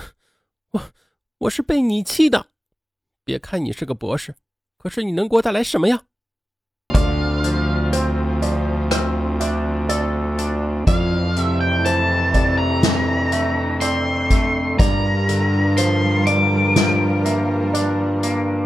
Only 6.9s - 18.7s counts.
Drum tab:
HH |xxxxxxxx|xxxxxxxx|xxxxxxxx|
SD |----r---|----o---|----o---|
BD |o-------|o--o---o|o-------|